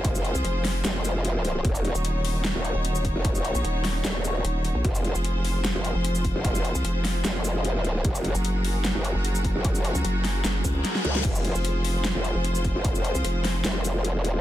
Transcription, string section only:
\new Staff \with { instrumentName = "String section" } { \time 4/4 \key f \phrygian \tempo 4 = 150 << { <f f' c''>1 | <ees ees' des''>1~ | <ees ees' des''>1 | <f f' c''>1~ |
<f f' c''>1 | <ges ges' bes'>1~ | <ges ges' bes'>1 | <f f' c''>1~ |
<f f' c''>1 | } \\ { aes'1 | ges'1~ | ges'1 | aes'1~ |
aes'1~ | aes'1~ | aes'1~ | aes'1~ |
aes'1 | } >> }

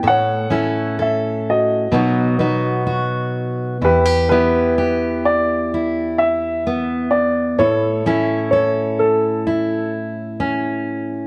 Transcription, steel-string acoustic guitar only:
\new Staff \with { instrumentName = "Steel-string acoustic guitar" } { \time 4/4 \key e \dorian \tempo 4 = 64 << { a'8 <cis' e' a'>8 a'4 <fis b dis' fis'>8 <b dis' fis'>8 fis'4 | e'16 g'16 <b e' g'>8 g'4 e'4 b4 | a'8 <cis' e' a'>8 a'4 e'4 cis'4 | } \\ { a,2 b,2 | e,1 | a,1 | } >> }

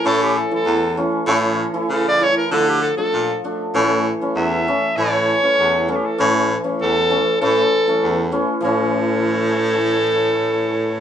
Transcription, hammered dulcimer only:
\new Staff \with { instrumentName = "Hammered dulcimer" } { \time 2/4 \key a \major \tempo 4 = 98 <e a cis'>8 r16 <e a e'>16 r8 <e a cis'>16 r16 | <e a cis'>8 r16 <e a e'>16 r8 <e a e'>16 r16 | <f a d'>8 r16 <f a d'>16 r8 <f a d'>16 r16 | <e a cis'>8 r16 <e a cis'>16 r8 <e a cis'>16 r16 |
<e a e'>8 r16 <e a cis'>16 r8 <e a cis'>16 r16 | <e a cis'>8 r16 <e a cis'>16 r8 <e a cis'>16 r16 | <e a cis'>8 r16 <e a cis'>16 r8 <e a cis'>16 r16 | <e a cis'>2~ |
<e a cis'>2 | }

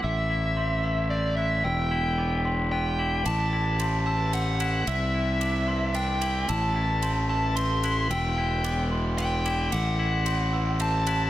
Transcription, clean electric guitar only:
\new Staff \with { instrumentName = "Clean electric guitar" } { \time 3/4 \key a \dorian \tempo 4 = 111 a,8 e'8 c'8 e8 c'8 e'8 | e,8 e'8 b8 e8 b8 e'8 | a,8 e'8 c'8 e8 c'8 e'8 | c8 e'8 d'8 e8 d'8 e'8 |
a,8 e'8 c'8 e8 c'8 e'8 | e,8 e'8 b8 e8 b8 e'8 | a,8 e'8 c'8 e8 c'8 e'8 | }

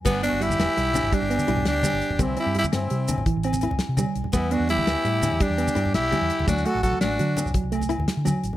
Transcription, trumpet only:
\new Staff \with { instrumentName = "Trumpet" } { \time 12/8 \key g \major \tempo 4. = 112 d'8 fis'8 g'2 g'4. g'4. | e'8 g'8 g'8 e'4. r2. | e'8 fis'8 g'2 g'4. g'4. | fis'8 a'8 a'8 fis'4. r2. | }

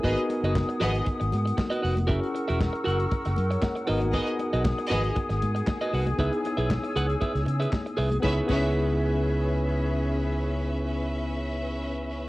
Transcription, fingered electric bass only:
\new Staff \with { instrumentName = "Fingered electric bass" } { \clef bass \time 4/4 \key cis \dorian \tempo 4 = 117 gis,,16 r8 fis,,8 r16 gis,,8 r16 gis,,16 gis,8 r8 eis,,8 | fis,,16 r8 e,,8 r16 fis,,8 r16 fis,,16 fis,8 r8 gis,,8~ | gis,,16 r8 b,,8 r16 gis,,8 r16 gis,,16 gis,8 r8 bis,,8 | cis,16 r8 b,,8 r16 cis,8 r16 cis,16 cis8 r8 bis,,8 |
cis,16 r16 cis,2.~ cis,8~ | cis,1 | }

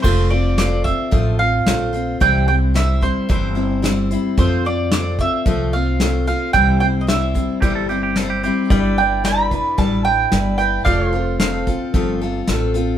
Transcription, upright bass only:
\new Staff \with { instrumentName = "Upright bass" } { \clef bass \time 4/4 \key f \major \tempo 4 = 111 f,,2 a,,4 bes,,4 | c,2 g,,2 | f,2 c,2 | c,2 g,,2 |
g,,2 a,,4 g,,4 | f,,2 g,,4 a,,4 | }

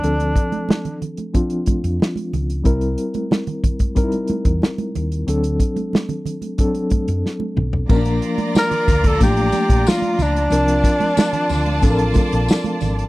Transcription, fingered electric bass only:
\new Staff \with { instrumentName = "Fingered electric bass" } { \clef bass \time 4/4 \key bes \lydian \tempo 4 = 92 d,8 r2 r16 f,16 r8 cis,8 | c,8 r2 r16 e,16 r8 ees,8 | d,8 r2 r16 fis,16 r8 b,,8 | bes,,8 r4 d,8 a,,8 r16 bes,,16 r8 cis,8 |
c,8 r4 d,8 a,,8 r16 bes,,16 r8 aes,,8 | }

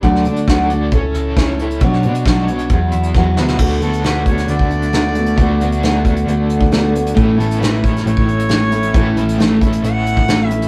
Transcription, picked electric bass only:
\new Staff \with { instrumentName = "Picked electric bass" } { \clef bass \time 4/4 \key d \lydian \tempo 4 = 135 d,8 d8 d,4 cis,8 cis,4. | b,,8 b,8 b,,4 e,8 e,8 e,8 d,8 | d,8 d,4. d,2 | d,8 d,4. d,2 |
a,,8 a,,4. a,,2 | a,,8 a,,4. a,,2 | }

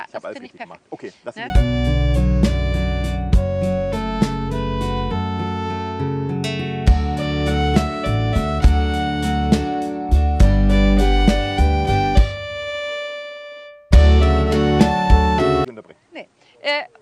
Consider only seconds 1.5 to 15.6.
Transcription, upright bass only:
\new Staff \with { instrumentName = "Upright bass" } { \clef bass \time 6/8 \key d \major \tempo 4. = 68 b,,2. | fis,,2. | r2. | d,2 a,,8 d,8 |
d,2 r8 d,8 | g,,2 d,8 g,,8 | r2. | d,2 d,4 | }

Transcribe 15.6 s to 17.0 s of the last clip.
nicht unterbrechen. Nee. Äh,